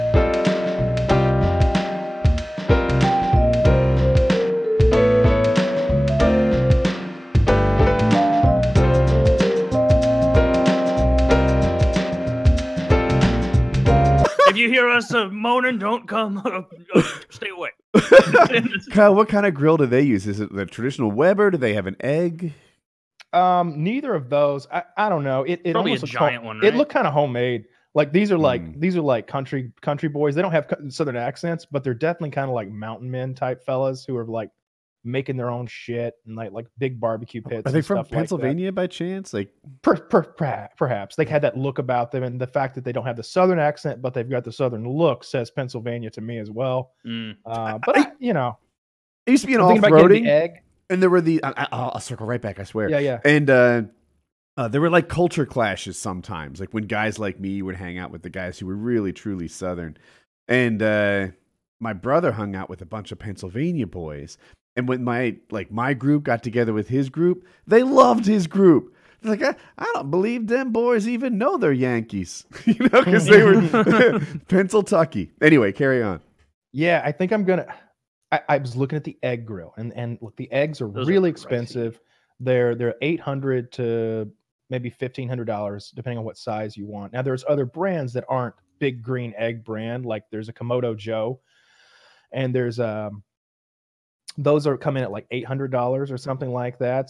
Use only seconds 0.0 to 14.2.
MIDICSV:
0, 0, Header, 1, 7, 480
1, 0, Start_track
1, 0, Tempo, 638298
1, 826, Time_signature, 4, 2, 24, 8
1, 10711, End_track
2, 0, Start_track
2, 0, Title_t, "Vibraphone"
2, 0, Program_c, 0, 11
2, 0, Note_on_c, 0, 75, 72
2, 2237, Note_off_c, 0, 75, 0
2, 2284, Note_on_c, 0, 79, 91
2, 2522, Note_off_c, 0, 79, 0
2, 2528, Note_on_c, 0, 75, 85
2, 2764, Note_off_c, 0, 75, 0
2, 2765, Note_on_c, 0, 72, 88
2, 2869, Note_off_c, 0, 72, 0
2, 3010, Note_on_c, 0, 72, 83
2, 3245, Note_off_c, 0, 72, 0
2, 3248, Note_on_c, 0, 70, 74
2, 3461, Note_off_c, 0, 70, 0
2, 3492, Note_on_c, 0, 69, 77
2, 3703, Note_off_c, 0, 69, 0
2, 3726, Note_on_c, 0, 71, 87
2, 3940, Note_off_c, 0, 71, 0
2, 3972, Note_on_c, 0, 73, 82
2, 4549, Note_off_c, 0, 73, 0
2, 4584, Note_on_c, 0, 76, 71
2, 4669, Note_off_c, 0, 76, 0
2, 4690, Note_on_c, 0, 72, 67
2, 5128, Note_off_c, 0, 72, 0
2, 6127, Note_on_c, 0, 77, 96
2, 6361, Note_on_c, 0, 75, 88
2, 6363, Note_off_c, 0, 77, 0
2, 6466, Note_off_c, 0, 75, 0
2, 6602, Note_on_c, 0, 72, 82
2, 6707, Note_off_c, 0, 72, 0
2, 6849, Note_on_c, 0, 72, 83
2, 7062, Note_off_c, 0, 72, 0
2, 7085, Note_on_c, 0, 70, 89
2, 7188, Note_off_c, 0, 70, 0
2, 7330, Note_on_c, 0, 75, 83
2, 9928, Note_off_c, 0, 75, 0
2, 10449, Note_on_c, 0, 77, 91
2, 10684, Note_off_c, 0, 77, 0
2, 10711, End_track
3, 0, Start_track
3, 0, Title_t, "Grand piano"
3, 0, Program_c, 1, 0
3, 104, Note_on_c, 1, 55, 71
3, 108, Note_on_c, 1, 60, 62
3, 112, Note_on_c, 1, 65, 62
3, 119, Note_on_c, 1, 69, 73
3, 745, Note_off_c, 1, 55, 0
3, 747, Note_off_c, 1, 60, 0
3, 749, Note_off_c, 1, 65, 0
3, 752, Note_off_c, 1, 69, 0
3, 815, Note_on_c, 1, 55, 86
3, 820, Note_on_c, 1, 60, 70
3, 825, Note_on_c, 1, 65, 81
3, 832, Note_on_c, 1, 67, 89
3, 1691, Note_off_c, 1, 55, 0
3, 1694, Note_off_c, 1, 60, 0
3, 1697, Note_off_c, 1, 65, 0
3, 1700, Note_off_c, 1, 67, 0
3, 2017, Note_on_c, 1, 55, 74
3, 2025, Note_on_c, 1, 60, 79
3, 2029, Note_on_c, 1, 65, 80
3, 2033, Note_on_c, 1, 70, 89
3, 2661, Note_off_c, 1, 55, 0
3, 2666, Note_off_c, 1, 60, 0
3, 2667, Note_off_c, 1, 65, 0
3, 2670, Note_off_c, 1, 70, 0
3, 2738, Note_on_c, 1, 55, 73
3, 2746, Note_on_c, 1, 60, 64
3, 2750, Note_on_c, 1, 65, 64
3, 2755, Note_on_c, 1, 70, 74
3, 3613, Note_off_c, 1, 55, 0
3, 3617, Note_off_c, 1, 60, 0
3, 3619, Note_off_c, 1, 65, 0
3, 3622, Note_off_c, 1, 70, 0
3, 3695, Note_on_c, 1, 59, 73
3, 3698, Note_on_c, 1, 64, 66
3, 3705, Note_on_c, 1, 69, 66
3, 3714, Note_on_c, 1, 73, 80
3, 3918, Note_off_c, 1, 59, 0
3, 3920, Note_off_c, 1, 64, 0
3, 3923, Note_off_c, 1, 69, 0
3, 3928, Note_off_c, 1, 73, 0
3, 3941, Note_on_c, 1, 59, 73
3, 3942, Note_on_c, 1, 64, 62
3, 3948, Note_on_c, 1, 69, 64
3, 3957, Note_on_c, 1, 73, 73
3, 4583, Note_off_c, 1, 59, 0
3, 4584, Note_off_c, 1, 64, 0
3, 4587, Note_off_c, 1, 69, 0
3, 4591, Note_off_c, 1, 73, 0
3, 4658, Note_on_c, 1, 60, 68
3, 4659, Note_on_c, 1, 63, 49
3, 4666, Note_on_c, 1, 70, 58
3, 4669, Note_on_c, 1, 74, 79
3, 4709, Note_on_c, 1, 65, 63
3, 4720, Note_off_c, 1, 63, 0
3, 5533, Note_off_c, 1, 60, 0
3, 5537, Note_off_c, 1, 70, 0
3, 5539, Note_off_c, 1, 74, 0
3, 5558, Note_off_c, 1, 65, 0
3, 5614, Note_on_c, 1, 57, 84
3, 5619, Note_on_c, 1, 62, 70
3, 5623, Note_on_c, 1, 67, 80
3, 5628, Note_on_c, 1, 71, 91
3, 5837, Note_off_c, 1, 57, 0
3, 5840, Note_off_c, 1, 62, 0
3, 5842, Note_off_c, 1, 67, 0
3, 5845, Note_off_c, 1, 71, 0
3, 5848, Note_on_c, 1, 57, 83
3, 5854, Note_on_c, 1, 62, 73
3, 5864, Note_on_c, 1, 67, 75
3, 5868, Note_on_c, 1, 69, 72
3, 5916, Note_on_c, 1, 71, 94
3, 5924, Note_off_c, 1, 69, 0
3, 6497, Note_off_c, 1, 57, 0
3, 6500, Note_off_c, 1, 62, 0
3, 6505, Note_off_c, 1, 67, 0
3, 6531, Note_off_c, 1, 71, 0
3, 6581, Note_on_c, 1, 55, 76
3, 6582, Note_on_c, 1, 60, 71
3, 6589, Note_on_c, 1, 65, 66
3, 6596, Note_on_c, 1, 69, 57
3, 6644, Note_on_c, 1, 72, 73
3, 6648, Note_off_c, 1, 69, 0
3, 7454, Note_off_c, 1, 55, 0
3, 7455, Note_off_c, 1, 60, 0
3, 7459, Note_off_c, 1, 65, 0
3, 7486, Note_off_c, 1, 72, 0
3, 7774, Note_on_c, 1, 55, 72
3, 7784, Note_on_c, 1, 60, 64
3, 7789, Note_on_c, 1, 65, 64
3, 7793, Note_on_c, 1, 70, 82
3, 8420, Note_off_c, 1, 55, 0
3, 8425, Note_off_c, 1, 60, 0
3, 8427, Note_off_c, 1, 65, 0
3, 8430, Note_off_c, 1, 70, 0
3, 8489, Note_on_c, 1, 55, 89
3, 8497, Note_on_c, 1, 60, 85
3, 8498, Note_on_c, 1, 65, 80
3, 8507, Note_on_c, 1, 70, 101
3, 9369, Note_off_c, 1, 55, 0
3, 9372, Note_off_c, 1, 60, 0
3, 9373, Note_off_c, 1, 65, 0
3, 9377, Note_off_c, 1, 70, 0
3, 9696, Note_on_c, 1, 55, 74
3, 9704, Note_on_c, 1, 60, 78
3, 9704, Note_on_c, 1, 65, 74
3, 9711, Note_on_c, 1, 69, 89
3, 10341, Note_off_c, 1, 55, 0
3, 10345, Note_off_c, 1, 60, 0
3, 10345, Note_off_c, 1, 65, 0
3, 10349, Note_off_c, 1, 69, 0
3, 10415, Note_on_c, 1, 55, 71
3, 10420, Note_on_c, 1, 60, 65
3, 10427, Note_on_c, 1, 65, 62
3, 10433, Note_on_c, 1, 70, 80
3, 10711, Note_off_c, 1, 55, 0
3, 10711, Note_off_c, 1, 60, 0
3, 10711, Note_off_c, 1, 65, 0
3, 10711, Note_off_c, 1, 70, 0
3, 10711, End_track
4, 0, Start_track
4, 0, Title_t, "Trombone"
4, 0, Program_c, 2, 57
4, 6100, Note_on_c, 2, 62, 87
4, 6326, Note_off_c, 2, 62, 0
4, 6344, Note_on_c, 2, 60, 91
4, 6453, Note_off_c, 2, 60, 0
4, 6585, Note_on_c, 2, 55, 83
4, 6693, Note_off_c, 2, 55, 0
4, 6827, Note_on_c, 2, 57, 73
4, 7050, Note_off_c, 2, 57, 0
4, 7064, Note_on_c, 2, 55, 65
4, 7172, Note_off_c, 2, 55, 0
4, 7305, Note_on_c, 2, 60, 93
4, 9915, Note_off_c, 2, 60, 0
4, 10421, Note_on_c, 2, 49, 87
4, 10647, Note_off_c, 2, 49, 0
4, 10670, Note_on_c, 2, 48, 81
4, 10711, Note_off_c, 2, 48, 0
4, 10711, End_track
5, 0, Start_track
5, 0, Title_t, "Upright bass"
5, 0, Program_c, 3, 32
5, 0, Note_on_c, 3, 34, 71
5, 173, Note_off_c, 3, 34, 0
5, 589, Note_on_c, 3, 35, 80
5, 789, Note_off_c, 3, 35, 0
5, 830, Note_on_c, 3, 36, 94
5, 1030, Note_off_c, 3, 36, 0
5, 1068, Note_on_c, 3, 41, 84
5, 1185, Note_off_c, 3, 41, 0
5, 1691, Note_on_c, 3, 39, 68
5, 1773, Note_off_c, 3, 39, 0
5, 2168, Note_on_c, 3, 36, 78
5, 2251, Note_off_c, 3, 36, 0
5, 2507, Note_on_c, 3, 34, 84
5, 2709, Note_off_c, 3, 34, 0
5, 2748, Note_on_c, 3, 36, 97
5, 3067, Note_off_c, 3, 36, 0
5, 3609, Note_on_c, 3, 34, 77
5, 3692, Note_off_c, 3, 34, 0
5, 3709, Note_on_c, 3, 33, 84
5, 4112, Note_off_c, 3, 33, 0
5, 4432, Note_on_c, 3, 37, 83
5, 4631, Note_off_c, 3, 37, 0
5, 4669, Note_on_c, 3, 38, 103
5, 4870, Note_off_c, 3, 38, 0
5, 4910, Note_on_c, 3, 36, 76
5, 5026, Note_off_c, 3, 36, 0
5, 5527, Note_on_c, 3, 32, 80
5, 5611, Note_off_c, 3, 32, 0
5, 5626, Note_on_c, 3, 31, 84
5, 5946, Note_off_c, 3, 31, 0
5, 6006, Note_on_c, 3, 33, 90
5, 6090, Note_off_c, 3, 33, 0
5, 6345, Note_on_c, 3, 35, 82
5, 6547, Note_off_c, 3, 35, 0
5, 6585, Note_on_c, 3, 36, 105
5, 6905, Note_off_c, 3, 36, 0
5, 7448, Note_on_c, 3, 34, 80
5, 7851, Note_off_c, 3, 34, 0
5, 8264, Note_on_c, 3, 35, 78
5, 8467, Note_off_c, 3, 35, 0
5, 8505, Note_on_c, 3, 36, 93
5, 8707, Note_off_c, 3, 36, 0
5, 8746, Note_on_c, 3, 41, 84
5, 8864, Note_off_c, 3, 41, 0
5, 9368, Note_on_c, 3, 39, 80
5, 9451, Note_off_c, 3, 39, 0
5, 9845, Note_on_c, 3, 36, 83
5, 9929, Note_off_c, 3, 36, 0
5, 9947, Note_on_c, 3, 34, 100
5, 10064, Note_off_c, 3, 34, 0
5, 10186, Note_on_c, 3, 35, 80
5, 10304, Note_off_c, 3, 35, 0
5, 10322, Note_on_c, 3, 36, 82
5, 10408, Note_off_c, 3, 36, 0
5, 10427, Note_on_c, 3, 37, 99
5, 10711, Note_off_c, 3, 37, 0
5, 10711, End_track
6, 0, Start_track
6, 0, Title_t, "Muted upright bass strokes"
6, 2413, Note_on_c, 9, 29, 45
6, 2488, Note_off_c, 9, 29, 0
6, 10711, End_track
7, 0, Start_track
7, 0, Title_t, "Drums"
7, 105, Note_on_c, 9, 36, 83
7, 112, Note_on_c, 9, 38, 28
7, 181, Note_off_c, 9, 36, 0
7, 188, Note_off_c, 9, 38, 0
7, 252, Note_on_c, 9, 51, 51
7, 327, Note_off_c, 9, 51, 0
7, 337, Note_on_c, 9, 44, 51
7, 337, Note_on_c, 9, 51, 69
7, 350, Note_on_c, 9, 38, 105
7, 413, Note_off_c, 9, 44, 0
7, 413, Note_off_c, 9, 51, 0
7, 425, Note_off_c, 9, 38, 0
7, 496, Note_on_c, 9, 38, 30
7, 572, Note_off_c, 9, 38, 0
7, 731, Note_on_c, 9, 51, 47
7, 806, Note_off_c, 9, 51, 0
7, 823, Note_on_c, 9, 51, 66
7, 898, Note_off_c, 9, 51, 0
7, 1060, Note_on_c, 9, 38, 28
7, 1135, Note_off_c, 9, 38, 0
7, 1205, Note_on_c, 9, 36, 81
7, 1213, Note_on_c, 9, 51, 57
7, 1280, Note_off_c, 9, 36, 0
7, 1288, Note_off_c, 9, 51, 0
7, 1314, Note_on_c, 9, 38, 93
7, 1314, Note_on_c, 9, 44, 44
7, 1314, Note_on_c, 9, 51, 62
7, 1389, Note_off_c, 9, 44, 0
7, 1389, Note_off_c, 9, 51, 0
7, 1390, Note_off_c, 9, 38, 0
7, 1689, Note_on_c, 9, 36, 92
7, 1695, Note_on_c, 9, 51, 53
7, 1764, Note_off_c, 9, 36, 0
7, 1770, Note_off_c, 9, 51, 0
7, 1789, Note_on_c, 9, 51, 66
7, 1864, Note_off_c, 9, 51, 0
7, 1938, Note_on_c, 9, 38, 33
7, 2013, Note_off_c, 9, 38, 0
7, 2026, Note_on_c, 9, 36, 85
7, 2036, Note_on_c, 9, 38, 32
7, 2101, Note_off_c, 9, 36, 0
7, 2111, Note_off_c, 9, 38, 0
7, 2177, Note_on_c, 9, 51, 49
7, 2252, Note_off_c, 9, 51, 0
7, 2262, Note_on_c, 9, 44, 46
7, 2262, Note_on_c, 9, 51, 69
7, 2274, Note_on_c, 9, 38, 110
7, 2337, Note_off_c, 9, 44, 0
7, 2337, Note_off_c, 9, 51, 0
7, 2349, Note_off_c, 9, 38, 0
7, 2421, Note_on_c, 9, 38, 29
7, 2496, Note_off_c, 9, 38, 0
7, 2506, Note_on_c, 9, 36, 88
7, 2581, Note_off_c, 9, 36, 0
7, 2658, Note_on_c, 9, 51, 47
7, 2733, Note_off_c, 9, 51, 0
7, 2746, Note_on_c, 9, 36, 99
7, 2747, Note_on_c, 9, 51, 68
7, 2821, Note_off_c, 9, 36, 0
7, 2822, Note_off_c, 9, 51, 0
7, 2984, Note_on_c, 9, 38, 28
7, 3059, Note_off_c, 9, 38, 0
7, 3124, Note_on_c, 9, 36, 80
7, 3135, Note_on_c, 9, 51, 63
7, 3199, Note_off_c, 9, 36, 0
7, 3210, Note_off_c, 9, 51, 0
7, 3233, Note_on_c, 9, 44, 41
7, 3233, Note_on_c, 9, 51, 66
7, 3234, Note_on_c, 9, 38, 101
7, 3308, Note_off_c, 9, 44, 0
7, 3308, Note_off_c, 9, 51, 0
7, 3309, Note_off_c, 9, 38, 0
7, 3607, Note_on_c, 9, 36, 87
7, 3614, Note_on_c, 9, 51, 52
7, 3682, Note_off_c, 9, 36, 0
7, 3689, Note_off_c, 9, 51, 0
7, 3707, Note_on_c, 9, 51, 73
7, 3782, Note_off_c, 9, 51, 0
7, 3944, Note_on_c, 9, 36, 86
7, 3954, Note_on_c, 9, 38, 30
7, 4019, Note_off_c, 9, 36, 0
7, 4029, Note_off_c, 9, 38, 0
7, 4094, Note_on_c, 9, 51, 49
7, 4170, Note_off_c, 9, 51, 0
7, 4179, Note_on_c, 9, 44, 54
7, 4179, Note_on_c, 9, 51, 69
7, 4191, Note_on_c, 9, 38, 116
7, 4255, Note_off_c, 9, 44, 0
7, 4255, Note_off_c, 9, 51, 0
7, 4267, Note_off_c, 9, 38, 0
7, 4335, Note_on_c, 9, 38, 34
7, 4410, Note_off_c, 9, 38, 0
7, 4572, Note_on_c, 9, 51, 46
7, 4647, Note_off_c, 9, 51, 0
7, 4664, Note_on_c, 9, 51, 72
7, 4740, Note_off_c, 9, 51, 0
7, 4901, Note_on_c, 9, 38, 30
7, 4976, Note_off_c, 9, 38, 0
7, 5041, Note_on_c, 9, 36, 91
7, 5049, Note_on_c, 9, 51, 55
7, 5116, Note_off_c, 9, 36, 0
7, 5124, Note_off_c, 9, 51, 0
7, 5149, Note_on_c, 9, 44, 46
7, 5149, Note_on_c, 9, 51, 63
7, 5150, Note_on_c, 9, 38, 100
7, 5225, Note_off_c, 9, 38, 0
7, 5225, Note_off_c, 9, 44, 0
7, 5225, Note_off_c, 9, 51, 0
7, 5525, Note_on_c, 9, 36, 91
7, 5527, Note_on_c, 9, 51, 49
7, 5600, Note_off_c, 9, 36, 0
7, 5602, Note_off_c, 9, 51, 0
7, 5623, Note_on_c, 9, 51, 72
7, 5699, Note_off_c, 9, 51, 0
7, 5862, Note_on_c, 9, 36, 83
7, 5870, Note_on_c, 9, 38, 32
7, 5937, Note_off_c, 9, 36, 0
7, 5945, Note_off_c, 9, 38, 0
7, 6011, Note_on_c, 9, 51, 47
7, 6087, Note_off_c, 9, 51, 0
7, 6099, Note_on_c, 9, 44, 51
7, 6099, Note_on_c, 9, 51, 67
7, 6111, Note_on_c, 9, 38, 121
7, 6174, Note_off_c, 9, 44, 0
7, 6174, Note_off_c, 9, 51, 0
7, 6186, Note_off_c, 9, 38, 0
7, 6254, Note_on_c, 9, 38, 31
7, 6330, Note_off_c, 9, 38, 0
7, 6343, Note_on_c, 9, 36, 87
7, 6418, Note_off_c, 9, 36, 0
7, 6491, Note_on_c, 9, 51, 46
7, 6566, Note_off_c, 9, 51, 0
7, 6583, Note_on_c, 9, 51, 66
7, 6584, Note_on_c, 9, 36, 112
7, 6589, Note_on_c, 9, 82, 60
7, 6658, Note_off_c, 9, 51, 0
7, 6659, Note_off_c, 9, 36, 0
7, 6664, Note_off_c, 9, 82, 0
7, 6723, Note_on_c, 9, 63, 47
7, 6723, Note_on_c, 9, 82, 43
7, 6798, Note_off_c, 9, 63, 0
7, 6798, Note_off_c, 9, 82, 0
7, 6821, Note_on_c, 9, 82, 44
7, 6824, Note_on_c, 9, 38, 30
7, 6896, Note_off_c, 9, 82, 0
7, 6899, Note_off_c, 9, 38, 0
7, 6956, Note_on_c, 9, 82, 40
7, 6962, Note_on_c, 9, 36, 88
7, 6970, Note_on_c, 9, 51, 60
7, 7032, Note_off_c, 9, 82, 0
7, 7037, Note_off_c, 9, 36, 0
7, 7045, Note_off_c, 9, 51, 0
7, 7058, Note_on_c, 9, 82, 60
7, 7073, Note_on_c, 9, 38, 106
7, 7073, Note_on_c, 9, 44, 44
7, 7073, Note_on_c, 9, 51, 64
7, 7133, Note_off_c, 9, 82, 0
7, 7148, Note_off_c, 9, 44, 0
7, 7148, Note_off_c, 9, 51, 0
7, 7149, Note_off_c, 9, 38, 0
7, 7193, Note_on_c, 9, 82, 34
7, 7268, Note_off_c, 9, 82, 0
7, 7309, Note_on_c, 9, 64, 63
7, 7309, Note_on_c, 9, 82, 45
7, 7384, Note_off_c, 9, 64, 0
7, 7384, Note_off_c, 9, 82, 0
7, 7438, Note_on_c, 9, 82, 51
7, 7446, Note_on_c, 9, 36, 93
7, 7452, Note_on_c, 9, 51, 57
7, 7514, Note_off_c, 9, 82, 0
7, 7522, Note_off_c, 9, 36, 0
7, 7527, Note_off_c, 9, 51, 0
7, 7534, Note_on_c, 9, 82, 63
7, 7544, Note_on_c, 9, 51, 73
7, 7610, Note_off_c, 9, 82, 0
7, 7619, Note_off_c, 9, 51, 0
7, 7684, Note_on_c, 9, 63, 60
7, 7684, Note_on_c, 9, 82, 45
7, 7760, Note_off_c, 9, 63, 0
7, 7760, Note_off_c, 9, 82, 0
7, 7779, Note_on_c, 9, 64, 59
7, 7779, Note_on_c, 9, 82, 41
7, 7782, Note_on_c, 9, 36, 82
7, 7792, Note_on_c, 9, 38, 34
7, 7855, Note_off_c, 9, 64, 0
7, 7855, Note_off_c, 9, 82, 0
7, 7857, Note_off_c, 9, 36, 0
7, 7867, Note_off_c, 9, 38, 0
7, 7926, Note_on_c, 9, 63, 64
7, 7926, Note_on_c, 9, 82, 49
7, 7929, Note_on_c, 9, 51, 48
7, 8001, Note_off_c, 9, 63, 0
7, 8001, Note_off_c, 9, 82, 0
7, 8005, Note_off_c, 9, 51, 0
7, 8016, Note_on_c, 9, 44, 52
7, 8016, Note_on_c, 9, 51, 73
7, 8019, Note_on_c, 9, 82, 56
7, 8028, Note_on_c, 9, 38, 109
7, 8091, Note_off_c, 9, 44, 0
7, 8091, Note_off_c, 9, 51, 0
7, 8095, Note_off_c, 9, 82, 0
7, 8103, Note_off_c, 9, 38, 0
7, 8168, Note_on_c, 9, 82, 41
7, 8179, Note_on_c, 9, 38, 31
7, 8243, Note_off_c, 9, 82, 0
7, 8252, Note_on_c, 9, 64, 57
7, 8252, Note_on_c, 9, 82, 41
7, 8254, Note_off_c, 9, 38, 0
7, 8327, Note_off_c, 9, 64, 0
7, 8327, Note_off_c, 9, 82, 0
7, 8408, Note_on_c, 9, 82, 38
7, 8413, Note_on_c, 9, 51, 50
7, 8483, Note_off_c, 9, 82, 0
7, 8488, Note_off_c, 9, 51, 0
7, 8505, Note_on_c, 9, 51, 72
7, 8505, Note_on_c, 9, 82, 56
7, 8581, Note_off_c, 9, 51, 0
7, 8581, Note_off_c, 9, 82, 0
7, 8635, Note_on_c, 9, 82, 49
7, 8710, Note_off_c, 9, 82, 0
7, 8738, Note_on_c, 9, 82, 47
7, 8743, Note_on_c, 9, 38, 31
7, 8813, Note_off_c, 9, 82, 0
7, 8818, Note_off_c, 9, 38, 0
7, 8871, Note_on_c, 9, 82, 40
7, 8883, Note_on_c, 9, 36, 86
7, 8894, Note_on_c, 9, 51, 62
7, 8946, Note_off_c, 9, 82, 0
7, 8958, Note_off_c, 9, 36, 0
7, 8969, Note_off_c, 9, 51, 0
7, 8975, Note_on_c, 9, 82, 68
7, 8995, Note_on_c, 9, 44, 44
7, 8995, Note_on_c, 9, 51, 66
7, 8996, Note_on_c, 9, 38, 97
7, 9050, Note_off_c, 9, 82, 0
7, 9070, Note_off_c, 9, 44, 0
7, 9070, Note_off_c, 9, 51, 0
7, 9071, Note_off_c, 9, 38, 0
7, 9118, Note_on_c, 9, 63, 57
7, 9118, Note_on_c, 9, 82, 36
7, 9193, Note_off_c, 9, 63, 0
7, 9193, Note_off_c, 9, 82, 0
7, 9227, Note_on_c, 9, 64, 63
7, 9227, Note_on_c, 9, 82, 42
7, 9303, Note_off_c, 9, 64, 0
7, 9303, Note_off_c, 9, 82, 0
7, 9365, Note_on_c, 9, 82, 44
7, 9367, Note_on_c, 9, 36, 82
7, 9375, Note_on_c, 9, 51, 51
7, 9440, Note_off_c, 9, 82, 0
7, 9442, Note_off_c, 9, 36, 0
7, 9450, Note_off_c, 9, 51, 0
7, 9455, Note_on_c, 9, 82, 58
7, 9464, Note_on_c, 9, 51, 71
7, 9530, Note_off_c, 9, 82, 0
7, 9540, Note_off_c, 9, 51, 0
7, 9601, Note_on_c, 9, 63, 64
7, 9601, Note_on_c, 9, 82, 44
7, 9612, Note_on_c, 9, 38, 34
7, 9676, Note_off_c, 9, 63, 0
7, 9676, Note_off_c, 9, 82, 0
7, 9687, Note_off_c, 9, 38, 0
7, 9701, Note_on_c, 9, 64, 52
7, 9701, Note_on_c, 9, 82, 40
7, 9704, Note_on_c, 9, 36, 81
7, 9713, Note_on_c, 9, 38, 31
7, 9777, Note_off_c, 9, 64, 0
7, 9777, Note_off_c, 9, 82, 0
7, 9779, Note_off_c, 9, 36, 0
7, 9788, Note_off_c, 9, 38, 0
7, 9850, Note_on_c, 9, 51, 53
7, 9850, Note_on_c, 9, 63, 66
7, 9850, Note_on_c, 9, 82, 44
7, 9925, Note_off_c, 9, 63, 0
7, 9925, Note_off_c, 9, 82, 0
7, 9926, Note_off_c, 9, 51, 0
7, 9937, Note_on_c, 9, 44, 57
7, 9937, Note_on_c, 9, 51, 70
7, 9943, Note_on_c, 9, 82, 56
7, 9949, Note_on_c, 9, 38, 108
7, 10012, Note_off_c, 9, 44, 0
7, 10012, Note_off_c, 9, 51, 0
7, 10019, Note_off_c, 9, 82, 0
7, 10024, Note_off_c, 9, 38, 0
7, 10090, Note_on_c, 9, 82, 38
7, 10095, Note_on_c, 9, 38, 30
7, 10166, Note_off_c, 9, 82, 0
7, 10170, Note_off_c, 9, 38, 0
7, 10181, Note_on_c, 9, 64, 60
7, 10181, Note_on_c, 9, 82, 45
7, 10183, Note_on_c, 9, 36, 85
7, 10256, Note_off_c, 9, 64, 0
7, 10256, Note_off_c, 9, 82, 0
7, 10258, Note_off_c, 9, 36, 0
7, 10335, Note_on_c, 9, 51, 52
7, 10335, Note_on_c, 9, 82, 42
7, 10410, Note_off_c, 9, 51, 0
7, 10410, Note_off_c, 9, 82, 0
7, 10424, Note_on_c, 9, 51, 69
7, 10425, Note_on_c, 9, 36, 106
7, 10434, Note_on_c, 9, 82, 59
7, 10500, Note_off_c, 9, 36, 0
7, 10500, Note_off_c, 9, 51, 0
7, 10509, Note_off_c, 9, 82, 0
7, 10564, Note_on_c, 9, 82, 48
7, 10639, Note_off_c, 9, 82, 0
7, 10664, Note_on_c, 9, 82, 40
7, 10711, Note_off_c, 9, 82, 0
7, 10711, End_track
0, 0, End_of_file